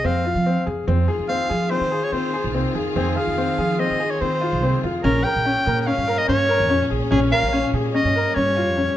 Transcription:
0.04 0.34 F2 medium
0.04 0.21 C4 medium
0.04 0.67 F5 medium
0.25 0.42 F4 medium
0.35 0.55 F3 medium
0.46 0.63 C4 medium
0.66 0.86 F2 medium
0.66 0.83 G#4 medium
0.86 1.07 F2 medium
0.86 4.99 D#3 medium
0.86 1.04 C4 medium
0.86 4.99 F4 medium
0.86 7.07 G#4 medium
1.08 1.25 G#4 medium
1.19 1.39 F2 medium
1.28 1.46 C4 medium
1.28 1.72 F5 medium
1.50 1.80 F3 medium
1.50 1.66 G#4 medium
1.71 1.87 C4 medium
1.71 2.05 C5 medium
1.81 2.01 D#3 medium
1.92 2.08 G#4 medium
2.03 2.14 C#5 medium
2.12 2.46 D#3 medium
2.12 2.29 C4 medium
2.12 2.54 C5 medium
2.34 2.50 G#4 medium
2.44 2.64 C2 medium
2.54 2.71 C4 medium
2.75 2.85 F2 medium
2.75 2.92 G#4 medium
2.95 3.15 F2 medium
2.95 3.12 C4 medium
2.95 3.18 G#4 medium
3.16 3.33 G#4 medium
3.16 3.81 F5 medium
3.28 3.47 F2 medium
3.38 3.54 C4 medium
3.58 3.88 F3 medium
3.58 3.75 G#4 medium
3.79 3.96 C4 medium
3.79 4.12 D#5 medium
3.91 4.10 D#3 medium
4.00 4.16 G#4 medium
4.10 4.22 C#5 medium
4.21 4.54 D#3 medium
4.21 4.37 C4 medium
4.21 4.83 C5 medium
4.41 4.58 F4 medium
4.52 4.72 C2 medium
4.63 4.79 C4 medium
4.84 4.93 F2 medium
4.84 5.00 F4 medium
5.03 5.24 A#1 loud
5.03 8.96 A#2 medium
5.03 5.21 C#4 medium
5.03 8.96 C#4 medium
5.03 5.25 A#4 medium
5.24 5.41 A#4 medium
5.24 5.80 G5 medium
5.36 5.55 A#1 medium
5.45 5.62 C#4 medium
5.66 5.96 A#2 medium
5.66 5.83 A#4 medium
5.80 5.88 G5 medium
5.86 6.03 C#4 medium
5.86 6.19 F5 medium
5.98 6.17 G2 medium
6.08 6.24 A#4 medium
6.18 6.28 D#5 medium
6.28 6.61 G2 medium
6.28 6.45 C#4 medium
6.28 6.87 C#5 medium
6.49 6.66 A#4 medium
6.60 6.79 F2 medium
6.70 6.86 C#4 medium
6.90 7.00 A#1 medium
6.90 7.07 G#4 medium
7.11 7.31 A#1 loud
7.11 8.96 G3 medium
7.11 7.28 C#4 medium
7.11 7.20 G#4 medium
7.32 7.48 A#4 medium
7.32 7.71 F5 medium
7.43 7.62 A#1 medium
7.53 7.69 C#4 medium
7.73 8.03 A#2 medium
7.73 7.91 G#4 medium
7.94 8.11 C#4 medium
7.94 8.36 D#5 medium
8.05 8.24 G2 medium
8.16 8.32 A#4 medium
8.35 8.68 G2 medium
8.35 8.52 C#4 medium
8.35 8.96 C#5 medium
8.57 8.73 F4 medium
8.68 8.87 F2 medium
8.77 8.94 C#4 medium

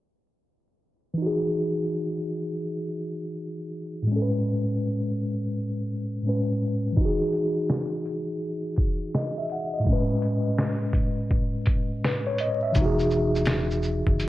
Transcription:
1.14 4.01 E3 medium
1.14 4.03 D#4 medium
1.22 4.06 F#4 medium
1.26 4.08 G#4 medium
4.02 6.18 A2 medium
4.07 6.20 G#3 medium
4.12 6.23 C#4 medium
4.16 4.20 A4 medium
4.22 6.28 B4 medium
6.23 6.96 A2 soft
6.23 6.97 G#3 soft
6.27 6.98 C#4 soft
6.27 6.99 B4 medium
6.93 9.80 E3 medium
6.97 9.82 D#4 medium
6.97 kick medium
7.01 9.84 F#4 medium
7.05 9.86 G#4 medium
7.33 closed hi-hat medium
7.70 snare loud
8.06 closed hi-hat medium
8.77 kick medium
8.77 closed hi-hat medium
9.15 9.36 D#5 medium
9.15 snare loud
9.38 9.50 E5 medium
9.49 9.73 F#5 medium
9.49 closed hi-hat medium
9.74 10.08 D#5 medium
9.80 12.68 A2 medium
9.84 12.70 G#3 medium
9.84 kick medium
9.88 12.72 C#4 medium
9.93 12.02 B4 medium
10.22 closed hi-hat medium
10.58 snare loud
10.93 kick medium
10.93 closed hi-hat medium
11.31 kick medium
11.66 kick medium
11.66 closed hi-hat medium
12.04 12.26 B4 medium
12.04 snare medium
12.26 12.39 C#5 medium
12.38 12.61 D#5 medium
12.38 closed hi-hat medium
12.63 12.97 E5 medium
12.72 14.03 E1 loud
12.72 14.28 E3 medium
12.72 kick loud
12.72 closed hi-hat medium
12.72 shaker medium
12.77 14.28 D#4 medium
12.81 14.28 F#4 medium
12.85 14.28 G#4 medium
12.99 shaker soft
13.10 shaker soft
13.35 shaker soft
13.45 snare loud
13.45 closed hi-hat medium
13.45 shaker medium
13.71 shaker soft
13.83 shaker soft
14.07 14.19 F#1 medium
14.07 kick medium
14.20 closed hi-hat medium
14.20 shaker medium

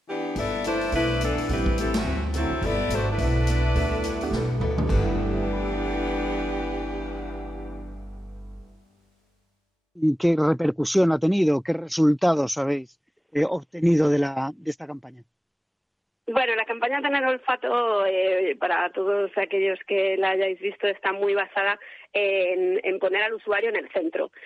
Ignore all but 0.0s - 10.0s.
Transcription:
0.08 0.35 E3 medium
0.08 0.34 B3 medium
0.08 0.35 D4 medium
0.08 0.35 G4 medium
0.35 0.90 G1 medium
0.35 0.54 G3 soft
0.35 0.55 B3 soft
0.35 0.65 B3 medium
0.35 0.55 E4 soft
0.35 0.65 E4 medium
0.35 0.65 A4 medium
0.35 0.55 A4 soft
0.35 0.65 D5 medium
0.35 kick soft
0.35 open hi-hat soft
0.64 0.83 G3 soft
0.64 0.92 A3 medium
0.64 0.83 B3 medium
0.64 0.91 D4 medium
0.64 0.83 E4 medium
0.64 0.92 E4 medium
0.64 0.84 A4 medium
0.64 0.92 C5 medium
0.64 closed hi-hat soft
0.81 open hi-hat soft
0.92 1.34 B1 medium
0.92 1.11 G3 soft
0.92 1.35 A3 soft
0.92 1.20 A3 medium
0.92 1.35 B3 soft
0.92 1.11 B3 soft
0.92 1.35 D4 soft
0.92 1.20 D4 medium
0.92 1.35 E4 medium
0.92 1.20 E4 medium
0.92 1.12 E4 medium
0.92 1.12 A4 medium
0.92 1.20 B4 loud
0.92 kick soft
0.92 open hi-hat soft
1.21 1.48 E3 medium
1.21 1.39 G3 medium
1.21 1.40 B3 medium
1.21 1.48 B3 medium
1.21 1.48 D4 medium
1.21 1.40 E4 medium
1.21 1.48 A4 medium
1.21 1.40 A4 medium
1.21 closed hi-hat medium
1.37 muted upright bass stroke soft
1.37 open hi-hat soft
1.49 2.03 A1 medium
1.49 1.65 G3 medium
1.49 1.79 G3 medium
1.49 1.67 A3 soft
1.49 1.65 B3 soft
1.49 1.65 C4 soft
1.49 1.68 C4 soft
1.49 1.79 C4 medium
1.49 1.65 E4 medium
1.49 1.79 E4 medium
1.49 1.68 G4 soft
1.49 1.69 B4 soft
1.49 1.79 B4 medium
1.49 kick soft
1.49 open hi-hat soft
1.66 kick medium
1.78 1.95 G3 medium
1.78 1.96 A3 medium
1.78 1.96 C4 medium
1.78 1.95 C4 medium
1.78 1.94 E4 medium
1.78 1.96 G4 medium
1.78 1.95 A4 medium
1.78 1.97 B4 medium
1.78 closed hi-hat soft
1.94 2.24 E3 medium
1.94 2.24 A3 medium
1.94 2.24 C4 medium
1.94 2.24 F#4 medium
1.94 snare medium
1.94 ride medium
2.05 2.47 D2 medium
2.05 2.24 D3 soft
2.05 2.24 F#3 soft
2.05 2.25 C4 medium
2.05 2.25 E4 medium
2.34 2.52 D3 medium
2.34 2.50 F#3 medium
2.34 2.53 F#3 medium
2.34 2.62 F#3 medium
2.34 2.50 A3 soft
2.34 2.50 C4 soft
2.34 2.53 C4 medium
2.34 2.61 C4 medium
2.34 2.50 E4 medium
2.34 2.53 E4 medium
2.34 2.62 E4 medium
2.34 2.61 A4 medium
2.34 closed hi-hat soft
2.50 muted upright bass stroke soft
2.62 2.88 G1 medium
2.62 2.81 G3 medium
2.62 2.81 B3 soft
2.62 2.92 B3 medium
2.62 2.81 E4 soft
2.62 2.92 E4 medium
2.62 2.92 A4 medium
2.62 2.82 A4 medium
2.62 2.92 D5 loud
2.62 kick soft
2.62 open hi-hat soft
2.89 3.16 G#1 medium
2.89 3.09 G3 medium
2.89 3.09 A3 medium
2.89 3.09 B3 medium
2.89 3.10 E4 medium
2.89 3.10 A4 medium
2.89 3.09 C5 medium
2.89 closed hi-hat medium
2.94 3.09 D4 medium
2.94 3.09 F#4 medium
3.11 4.59 A3 medium
3.11 4.59 D4 medium
3.11 4.59 E4 medium
3.11 4.59 B4 medium
3.18 3.72 B1 medium
3.18 3.37 G3 soft
3.18 3.61 A3 soft
3.18 3.61 B3 soft
3.18 3.38 B3 soft
3.18 3.62 D4 soft
3.18 3.62 E4 medium
3.18 3.38 E4 medium
3.18 3.38 A4 soft
3.18 kick soft
3.18 open hi-hat soft
3.47 3.66 G3 medium
3.47 3.66 B3 medium
3.47 3.66 E4 medium
3.47 3.67 A4 medium
3.47 closed hi-hat medium
3.75 4.29 D2 medium
3.75 3.94 G3 medium
3.75 4.18 A3 medium
3.75 4.18 B3 medium
3.75 3.95 B3 medium
3.75 4.19 D4 soft
3.75 4.19 E4 medium
3.75 3.95 E4 medium
3.75 3.95 A4 medium
3.75 kick soft
3.75 open hi-hat soft
4.04 4.22 G3 medium
4.04 4.23 B3 medium
4.04 4.23 E4 medium
4.04 4.23 A4 medium
4.04 closed hi-hat medium
4.21 4.32 A3 medium
4.21 4.32 B3 medium
4.21 4.32 D4 medium
4.21 4.32 G4 medium
4.21 open hi-hat soft
4.31 4.58 B1 medium
4.31 4.51 G3 medium
4.31 4.51 B3 soft
4.31 4.52 E4 medium
4.31 snare soft
4.35 4.52 A4 medium
4.60 4.87 D2 medium
4.60 4.79 G3 medium
4.60 4.80 B3 medium
4.60 4.80 E4 medium
4.60 4.80 A4 medium
4.60 floor tom medium
4.77 8.51 G2 medium
4.77 mid tom medium
4.83 8.56 G3 medium
4.87 8.58 G1 medium
4.87 8.61 G3 medium
4.87 8.63 A3 medium
4.87 7.94 D4 medium
4.87 kick medium
4.87 crash medium
4.91 7.94 E3 medium
4.91 7.94 B3 medium
4.91 8.65 B3 medium
4.91 8.68 E4 medium
4.91 7.94 G4 medium
4.96 8.69 B3 soft
4.96 8.71 A4 medium
5.02 8.74 E4 medium
5.07 cymbal swell soft
5.18 8.64 G4 soft
5.25 8.67 B4 soft
5.34 8.71 E5 soft
5.43 8.76 G5 soft
5.53 8.81 B5 soft
5.63 8.86 E6 soft
5.76 8.92 G6 soft

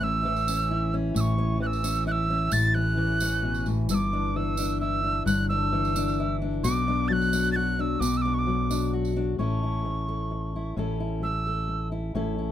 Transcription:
0.00 1.13 A1 medium
0.00 1.14 A2 medium
0.00 0.25 E3 medium
0.00 0.48 C#4 medium
0.00 0.71 E4 medium
0.00 0.94 E6 loud
0.25 1.60 E3 medium
0.37 tambourine soft
0.48 0.93 C#4 medium
0.48 tambourine medium
0.71 2.06 E4 medium
0.94 1.38 C#4 medium
1.14 2.50 A1 medium
1.14 2.49 A2 medium
1.14 1.22 E6 medium
1.14 tambourine loud
1.21 1.59 C#6 medium
1.38 1.83 C#4 medium
1.60 2.97 E3 medium
1.60 1.68 F#6 medium
1.67 2.04 E6 loud
1.73 tambourine soft
1.84 2.29 C#4 medium
1.84 tambourine medium
1.96 tambourine soft
2.07 4.16 E4 medium
2.07 2.13 F#6 medium
2.12 2.54 E6 loud
2.30 2.50 C#4 medium
2.51 3.87 A1 medium
2.51 3.66 A2 medium
2.51 2.76 A6 loud
2.51 tambourine loud
2.74 3.21 C#4 medium
2.74 3.66 F#6 loud
2.97 4.36 E3 medium
3.20 3.87 C#4 medium
3.20 tambourine loud
3.43 3.66 B2 medium
3.54 tambourine soft
3.66 3.89 A2 medium
3.66 tambourine soft
3.89 5.23 G1 medium
3.89 5.24 G2 medium
3.89 3.96 E6 medium
3.89 tambourine medium
3.95 4.38 D6 medium
4.13 4.59 D4 medium
4.36 5.71 E3 medium
4.36 4.80 E6 loud
4.57 5.04 D4 medium
4.57 tambourine medium
4.70 tambourine soft
4.81 5.24 E4 medium
4.81 5.23 E6 loud
5.04 5.50 D4 medium
5.26 6.61 G1 medium
5.26 6.60 G2 medium
5.26 5.48 F#6 loud
5.26 tambourine medium
5.49 5.96 D4 medium
5.49 6.37 E6 loud
5.73 6.64 E3 medium
5.85 tambourine soft
5.96 6.41 D4 medium
5.96 tambourine medium
6.08 tambourine soft
6.20 6.62 E4 medium
6.42 6.87 D4 medium
6.63 7.98 B1 medium
6.63 7.99 B2 medium
6.63 7.10 D6 loud
6.63 tambourine medium
6.88 7.33 D4 medium
7.08 7.99 F#3 medium
7.08 7.14 A6 loud
7.13 7.52 F#6 loud
7.22 tambourine soft
7.33 7.78 D4 medium
7.33 tambourine medium
7.45 tambourine soft
7.52 7.99 F#4 medium
7.52 7.77 F#6 loud
7.52 7.57 A6 loud
7.77 7.99 D4 medium
7.77 8.02 E6 loud
7.77 7.82 F#6 medium
8.00 9.36 B1 medium
8.00 9.38 B2 medium
8.00 8.18 D6 loud
8.00 tambourine medium
8.14 8.23 E6 loud
8.14 tambourine soft
8.22 8.69 D4 medium
8.22 8.35 D6 loud
8.34 8.40 C#6 loud
8.39 8.92 D6 loud
8.47 9.36 F#3 medium
8.71 9.15 D4 medium
8.71 tambourine medium
8.93 9.36 F#4 medium
9.05 tambourine soft
9.17 9.36 D4 medium
9.38 10.74 A1 medium
9.38 9.84 A2 medium
9.38 10.77 C#4 medium
9.38 9.63 E4 soft
9.38 10.08 A4 medium
9.38 10.73 C#6 loud
9.63 10.55 E4 soft
9.85 muted steel-string acoustic guitar stroke medium
10.09 10.78 A4 medium
10.31 muted steel-string acoustic guitar stroke medium
10.56 10.78 E4 soft
10.77 12.12 A1 medium
10.77 11.22 A2 medium
10.77 12.15 C#4 medium
10.77 11.00 E4 soft
10.77 11.46 A4 medium
11.00 11.91 E4 medium
11.22 11.88 E6 medium
11.22 muted steel-string acoustic guitar stroke medium
11.47 12.16 A4 medium
11.68 muted steel-string acoustic guitar stroke medium
11.92 12.16 E4 soft
12.15 12.51 A1 medium
12.15 12.51 A2 medium
12.15 12.51 C#4 medium
12.15 12.38 E4 medium
12.15 12.51 A4 medium
12.39 12.51 E4 soft

